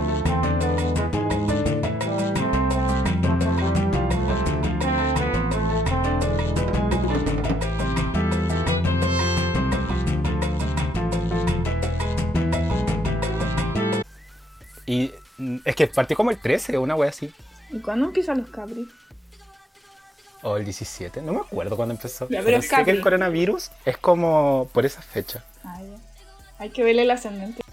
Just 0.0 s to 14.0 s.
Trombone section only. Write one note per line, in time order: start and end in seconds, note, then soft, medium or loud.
0.00 0.24 F3 medium
0.00 0.23 A3 medium
0.27 0.59 A3 medium
0.27 0.59 C4 loud
0.62 0.78 G#3 medium
0.62 0.78 B3 loud
0.79 0.95 G#3 medium
0.79 0.95 B3 medium
0.97 1.05 E3 medium
0.97 1.04 G#3 medium
1.14 1.54 E3 medium
1.14 1.54 G#3 medium
2.03 2.35 E3 medium
2.03 2.35 G3 loud
2.38 2.70 A3 medium
2.38 2.70 C4 loud
2.73 3.05 A3 medium
2.73 3.04 C4 loud
3.25 3.33 F3 medium
3.25 3.33 A3 medium
3.42 3.58 F3 medium
3.42 3.58 A3 loud
3.60 4.08 E3 medium
3.60 4.08 G3 loud
4.13 4.65 F3 medium
4.13 4.64 A3 loud
4.82 5.15 A3 medium
4.82 5.14 C4 loud
5.18 5.50 F3 medium
5.18 5.50 B3 loud
5.53 5.85 F3 medium
5.53 5.85 A3 loud
5.88 6.20 A3 medium
5.88 6.20 C4 loud
6.23 6.39 E3 medium
6.23 6.39 G#3 medium
6.40 7.41 E3 medium
6.40 7.41 G#3 medium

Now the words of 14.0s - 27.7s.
Y mm, es que partió como el 13, una wea así. ¿Y cuándo empiezan los Capri? O el 17, no me acuerdo cuándo empezó. Ya, pero es sé que el coronavirus es como por esa fecha. Ah, ya. Hay que verle el ascendente.